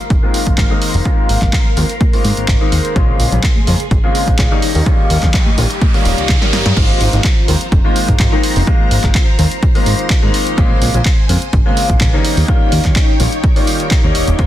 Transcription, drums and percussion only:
0.10 kick loud
0.10 closed hi-hat soft
0.23 tambourine soft
0.34 open hi-hat loud
0.34 tambourine medium
0.47 kick medium
0.58 kick loud
0.58 clap loud
0.58 closed hi-hat soft
0.82 open hi-hat loud
0.82 tambourine medium
0.94 open hi-hat medium
1.05 kick loud
1.05 closed hi-hat soft
1.05 tambourine medium
1.29 open hi-hat medium
1.29 tambourine medium
1.42 kick medium
1.42 clap soft
1.42 tambourine soft
1.42 low conga medium
1.53 kick loud
1.53 clap loud
1.53 closed hi-hat medium
1.53 tambourine medium
1.66 tambourine soft
1.77 open hi-hat loud
1.77 tambourine medium
1.90 closed hi-hat medium
1.90 tambourine soft
2.01 kick loud
2.01 closed hi-hat soft
2.01 tambourine soft
2.01 high conga medium
2.13 open hi-hat medium
2.13 tambourine soft
2.24 open hi-hat loud
2.24 tambourine medium
2.37 closed hi-hat medium
2.37 tambourine soft
2.48 kick loud
2.48 clap loud
2.48 closed hi-hat medium
2.72 open hi-hat loud
2.72 tambourine medium
2.85 closed hi-hat medium
2.85 tambourine soft
2.96 kick loud
2.96 closed hi-hat medium
3.20 open hi-hat loud
3.32 closed hi-hat medium
3.32 tambourine soft
3.32 low conga medium
3.44 kick loud
3.44 clap loud
3.44 closed hi-hat medium
3.56 tambourine soft
3.56 high conga medium
3.67 open hi-hat loud
3.67 tambourine medium
3.80 closed hi-hat medium
3.80 tambourine soft
3.91 kick loud
3.91 closed hi-hat medium
3.91 tambourine medium
4.04 tambourine soft
4.15 open hi-hat loud
4.15 tambourine loud
4.28 kick medium
4.28 closed hi-hat medium
4.39 kick loud
4.39 clap loud
4.39 closed hi-hat medium
4.62 open hi-hat loud
4.62 tambourine medium
4.75 open hi-hat medium
4.75 tambourine soft
4.86 kick loud
4.86 closed hi-hat medium
4.86 tambourine medium
4.99 tambourine soft
5.10 open hi-hat loud
5.10 tambourine medium
5.23 kick medium
5.23 clap soft
5.23 tambourine soft
5.23 low conga medium
5.34 kick loud
5.34 clap loud
5.34 closed hi-hat medium
5.34 tambourine medium
5.46 tambourine soft
5.46 high conga medium
5.58 open hi-hat loud
5.58 tambourine medium
5.70 closed hi-hat medium
5.70 tambourine soft
5.82 kick loud
5.82 closed hi-hat medium
5.82 tambourine medium
5.82 high conga medium
5.94 open hi-hat medium
5.94 tambourine soft
6.05 open hi-hat loud
6.05 tambourine loud
6.18 closed hi-hat medium
6.18 tambourine soft
6.29 kick loud
6.29 snare medium
6.29 clap loud
6.29 closed hi-hat medium
6.42 snare medium
6.52 snare medium
6.52 open hi-hat loud
6.52 tambourine medium
6.66 snare medium
6.66 closed hi-hat medium
6.77 kick loud
6.77 closed hi-hat medium
6.77 crash loud
7.01 open hi-hat loud
7.13 closed hi-hat medium
7.24 kick loud
7.24 clap loud
7.24 closed hi-hat medium
7.48 open hi-hat loud
7.61 closed hi-hat medium
7.72 kick loud
7.72 closed hi-hat medium
7.96 open hi-hat loud
8.09 kick medium
8.09 closed hi-hat medium
8.20 kick loud
8.20 clap loud
8.20 closed hi-hat medium
8.43 open hi-hat loud
8.56 open hi-hat medium
8.67 kick loud
8.67 closed hi-hat medium
8.91 open hi-hat loud
9.04 kick medium
9.04 clap soft
9.15 kick loud
9.15 clap loud
9.15 closed hi-hat medium
9.39 open hi-hat loud
9.52 closed hi-hat medium
9.63 kick loud
9.63 closed hi-hat medium
9.75 open hi-hat medium
9.86 open hi-hat loud
9.99 closed hi-hat medium
10.10 kick loud
10.10 clap loud
10.10 closed hi-hat medium
10.34 open hi-hat loud
10.47 closed hi-hat medium
10.58 kick loud
10.58 closed hi-hat medium
10.82 open hi-hat loud
10.94 closed hi-hat medium
11.05 kick loud
11.05 clap loud
11.05 closed hi-hat medium
11.29 open hi-hat loud
11.42 closed hi-hat medium
11.53 kick loud
11.53 closed hi-hat soft
11.77 open hi-hat loud
11.90 kick medium
11.90 closed hi-hat medium
12.01 kick loud
12.01 clap loud
12.01 closed hi-hat medium
12.25 open hi-hat loud
12.37 open hi-hat medium
12.48 kick loud
12.48 closed hi-hat soft
12.72 open hi-hat loud
12.85 kick medium
12.85 clap soft
12.85 closed hi-hat medium
12.96 kick loud
12.96 clap loud
12.96 closed hi-hat medium
13.20 open hi-hat loud
13.32 closed hi-hat medium
13.44 kick loud
13.44 closed hi-hat soft
13.56 open hi-hat medium
13.67 open hi-hat loud
13.80 closed hi-hat medium
13.91 kick loud
13.91 clap loud
13.91 closed hi-hat soft
14.15 open hi-hat loud
14.28 closed hi-hat medium
14.39 kick loud
14.39 closed hi-hat soft

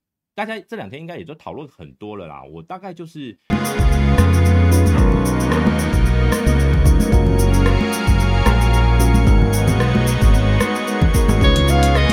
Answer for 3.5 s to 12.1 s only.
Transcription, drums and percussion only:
3.53 high conga medium
3.65 shaker medium
3.79 kick medium
3.79 shaker soft
3.92 shaker soft
4.18 cross-stick medium
4.18 high conga medium
4.18 shaker medium
4.33 shaker soft
4.45 shaker soft
4.72 shaker medium
4.86 high conga medium
4.86 shaker soft
4.98 kick loud
4.98 shaker soft
5.12 low conga medium
5.26 shaker medium
5.40 shaker soft
5.52 cross-stick medium
5.52 shaker soft
5.67 high conga medium
5.79 shaker medium
5.93 kick loud
5.93 shaker soft
6.06 shaker soft
6.32 cross-stick medium
6.32 high conga medium
6.32 shaker medium
6.47 shaker soft
6.60 shaker soft
6.73 kick medium
6.73 low conga medium
6.86 kick loud
6.86 shaker medium
7.00 high conga medium
7.00 shaker soft
7.12 kick loud
7.12 shaker soft
7.26 low conga medium
7.39 shaker medium
7.54 shaker soft
7.66 cross-stick medium
7.66 shaker soft
7.81 high conga medium
7.93 shaker medium
8.07 kick loud
8.07 shaker soft
8.20 shaker soft
8.46 cross-stick medium
8.46 high conga medium
8.46 shaker medium
8.61 shaker soft
8.74 shaker soft
9.00 shaker medium
9.14 high conga medium
9.14 shaker soft
9.27 kick loud
9.27 shaker soft
9.42 low conga medium
9.54 shaker medium
9.67 low conga medium
9.67 shaker soft
9.80 cross-stick medium
9.80 shaker soft
9.95 high conga medium
10.07 shaker medium
10.22 kick loud
10.22 shaker soft
10.34 shaker soft
10.61 cross-stick medium
10.61 high conga medium
10.61 shaker medium
10.75 shaker soft
10.87 shaker soft
11.01 kick medium
11.01 low conga medium
11.14 kick loud
11.14 shaker medium
11.28 high conga medium
11.28 shaker soft
11.41 kick loud
11.41 shaker soft
11.56 closed hi-hat soft
11.56 low conga medium
11.68 shaker medium
11.83 closed hi-hat medium
11.83 shaker soft
11.95 cross-stick medium
11.95 shaker soft
12.09 closed hi-hat soft
12.09 high conga medium

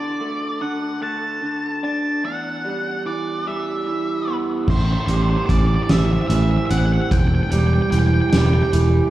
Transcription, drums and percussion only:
4.68 kick medium
4.68 crash loud
5.08 closed hi-hat medium
5.49 kick medium
5.49 closed hi-hat medium
5.89 snare medium
5.89 closed hi-hat medium
6.30 closed hi-hat medium
6.71 closed hi-hat medium
7.11 kick loud
7.11 closed hi-hat medium
7.52 closed hi-hat medium
7.92 closed hi-hat medium
8.33 snare medium
8.33 closed hi-hat medium
8.73 closed hi-hat medium

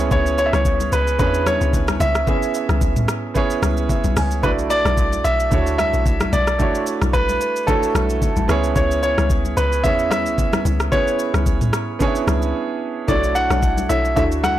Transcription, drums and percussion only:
0.11 kick loud
0.11 low conga medium
0.11 shaker medium
0.26 shaker medium
0.38 shaker medium
0.53 cross-stick medium
0.53 high conga medium
0.53 shaker medium
0.65 kick loud
0.65 shaker medium
0.80 high conga soft
0.80 shaker medium
0.92 shaker loud
1.07 shaker soft
1.19 kick loud
1.19 low conga medium
1.19 shaker medium
1.34 shaker medium
1.46 cross-stick medium
1.46 high conga medium
1.46 shaker medium
1.61 shaker medium
1.73 kick medium
1.73 low conga medium
1.73 shaker medium
1.88 cross-stick loud
1.88 high conga medium
1.88 shaker medium
2.00 high conga medium
2.00 low conga medium
2.00 shaker loud
2.15 cross-stick medium
2.15 shaker medium
2.27 kick loud
2.27 low conga medium
2.27 shaker medium
2.43 shaker medium
2.54 shaker medium
2.69 cross-stick medium
2.69 high conga medium
2.69 shaker medium
2.81 kick loud
2.81 shaker medium
2.96 mid tom medium
2.96 high conga soft
2.96 shaker medium
3.08 cross-stick loud
3.08 shaker loud
3.35 kick loud
3.35 low conga medium
3.35 shaker medium
3.50 shaker medium
3.63 cross-stick loud
3.63 high conga medium
3.63 shaker medium
3.77 shaker medium
3.89 kick medium
3.89 low conga medium
3.89 shaker medium
4.04 high conga medium
4.04 shaker medium
4.17 cross-stick loud
4.17 open hi-hat medium
4.17 high conga medium
4.17 low conga medium
4.17 shaker loud
4.31 shaker medium
4.43 kick loud
4.43 low conga medium
4.43 shaker medium
4.59 shaker medium
4.71 shaker medium
4.85 cross-stick medium
4.85 high conga medium
4.85 shaker medium
4.97 kick loud
4.97 shaker medium
5.12 high conga soft
5.12 shaker medium
5.25 shaker loud
5.40 shaker soft
5.52 kick loud
5.52 low conga medium
5.52 shaker medium
5.67 shaker medium
5.79 cross-stick medium
5.79 high conga medium
5.79 shaker medium
5.94 shaker medium
6.06 kick medium
6.06 low conga medium
6.06 shaker medium
6.20 cross-stick loud
6.20 high conga medium
6.20 shaker medium
6.33 high conga medium
6.33 low conga medium
6.33 shaker loud
6.47 cross-stick medium
6.47 shaker medium
6.60 kick loud
6.60 low conga medium
6.60 shaker medium
6.75 shaker medium
6.87 shaker medium
7.02 cross-stick medium
7.02 high conga medium
7.02 shaker medium
7.14 kick loud
7.14 shaker medium
7.29 high conga soft
7.29 shaker medium
7.41 shaker medium
7.56 shaker soft
7.68 kick loud
7.68 low conga medium
7.68 shaker medium
7.83 shaker medium
7.95 cross-stick medium
7.95 high conga medium
7.95 shaker medium
8.10 shaker medium
8.22 kick medium
8.22 low conga medium
8.22 shaker medium
8.37 high conga medium
8.37 shaker medium
8.49 cross-stick loud
8.49 high conga medium
8.49 low conga medium
8.49 shaker loud
8.64 shaker medium
8.76 kick loud
8.76 low conga medium
8.76 shaker medium
8.91 shaker medium
9.03 shaker medium
9.18 cross-stick medium
9.18 high conga medium
9.18 shaker soft
9.30 kick loud
9.30 shaker medium
9.45 high conga soft
9.45 shaker medium
9.57 shaker loud
9.72 shaker soft
9.84 kick loud
9.84 low conga medium
9.84 shaker medium
9.99 shaker medium
10.11 cross-stick loud
10.11 high conga medium
10.11 shaker medium
10.26 shaker medium
10.38 kick medium
10.38 low conga medium
10.38 shaker medium
10.53 cross-stick loud
10.53 high conga medium
10.53 shaker medium
10.65 high conga medium
10.65 low conga medium
10.65 shaker loud
10.80 cross-stick medium
10.80 shaker medium
10.92 kick loud
10.92 low conga medium
10.92 shaker medium
11.07 shaker medium
11.19 shaker medium
11.34 cross-stick medium
11.34 high conga medium
11.34 shaker soft
11.46 kick loud
11.46 shaker medium
11.61 mid tom medium
11.61 high conga soft
11.61 shaker medium
11.73 cross-stick loud
11.73 shaker medium
12.00 kick loud
12.00 low conga medium
12.00 shaker medium
12.15 shaker medium
12.27 cross-stick medium
12.27 high conga medium
12.27 shaker medium
12.42 shaker medium
13.08 kick loud
13.08 low conga medium
13.08 shaker medium
13.24 shaker medium
13.35 shaker medium
13.50 cross-stick medium
13.50 high conga medium
13.50 shaker medium
13.63 kick loud
13.63 shaker medium
13.77 high conga soft
13.77 shaker medium
13.90 shaker medium
14.05 shaker soft
14.17 kick loud
14.17 low conga medium
14.17 shaker medium
14.32 shaker medium
14.44 cross-stick medium
14.44 high conga medium
14.44 shaker medium

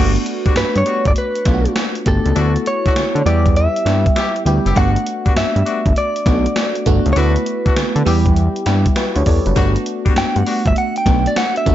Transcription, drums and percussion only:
0.16 closed hi-hat medium
0.26 closed hi-hat medium
0.46 kick medium
0.46 closed hi-hat soft
0.56 snare loud
0.56 closed hi-hat medium
0.76 closed hi-hat soft
0.86 closed hi-hat medium
1.05 kick loud
1.05 closed hi-hat medium
1.16 closed hi-hat medium
1.35 closed hi-hat soft
1.45 kick loud
1.45 snare medium
1.45 closed hi-hat medium
1.65 closed hi-hat medium
1.76 snare loud
1.76 closed hi-hat medium
1.95 closed hi-hat soft
2.06 kick loud
2.06 closed hi-hat medium
2.26 closed hi-hat medium
2.36 closed hi-hat medium
2.56 closed hi-hat medium
2.66 closed hi-hat medium
2.86 kick medium
2.86 closed hi-hat soft
2.96 snare loud
2.96 closed hi-hat medium
3.16 closed hi-hat medium
3.26 closed hi-hat medium
3.46 kick loud
3.46 closed hi-hat medium
3.56 closed hi-hat medium
3.76 closed hi-hat soft
3.86 snare medium
3.86 closed hi-hat medium
4.06 kick loud
4.06 closed hi-hat medium
4.16 snare loud
4.16 closed hi-hat medium
4.36 closed hi-hat soft
4.46 closed hi-hat medium
4.66 closed hi-hat medium
4.76 kick loud
4.76 closed hi-hat medium
4.96 closed hi-hat medium
5.07 closed hi-hat medium
5.26 kick medium
5.26 closed hi-hat soft
5.37 snare loud
5.37 closed hi-hat medium
5.56 closed hi-hat soft
5.66 closed hi-hat medium
5.86 kick loud
5.86 closed hi-hat medium
5.96 closed hi-hat medium
6.16 closed hi-hat soft
6.26 kick loud
6.26 snare medium
6.26 closed hi-hat medium
6.46 closed hi-hat medium
6.56 snare loud
6.56 closed hi-hat medium
6.75 closed hi-hat soft
6.86 kick loud
6.86 closed hi-hat medium
7.06 closed hi-hat medium
7.16 closed hi-hat medium
7.36 closed hi-hat soft
7.46 closed hi-hat medium
7.66 kick loud
7.66 closed hi-hat soft
7.76 snare loud
7.76 closed hi-hat medium
7.96 closed hi-hat medium
8.06 open hi-hat medium
8.26 kick loud
8.26 closed hi-hat medium
8.36 closed hi-hat medium
8.56 closed hi-hat soft
8.66 snare medium
8.66 closed hi-hat medium
8.86 kick medium
8.86 closed hi-hat medium
8.96 snare loud
8.96 closed hi-hat medium
9.16 closed hi-hat soft
9.26 kick medium
9.26 open hi-hat medium
9.46 closed hi-hat medium
9.56 kick loud
9.56 closed hi-hat medium
9.76 closed hi-hat soft
9.86 closed hi-hat medium
10.06 kick loud
10.06 closed hi-hat soft
10.16 snare loud
10.16 closed hi-hat medium
10.36 closed hi-hat soft
10.46 open hi-hat medium
10.66 kick loud
10.66 closed hi-hat medium
10.76 closed hi-hat medium
10.96 closed hi-hat soft
11.06 kick loud
11.06 snare medium
11.06 closed hi-hat medium
11.26 closed hi-hat medium
11.36 snare loud
11.36 closed hi-hat medium
11.56 closed hi-hat soft
11.66 kick medium
11.66 closed hi-hat medium

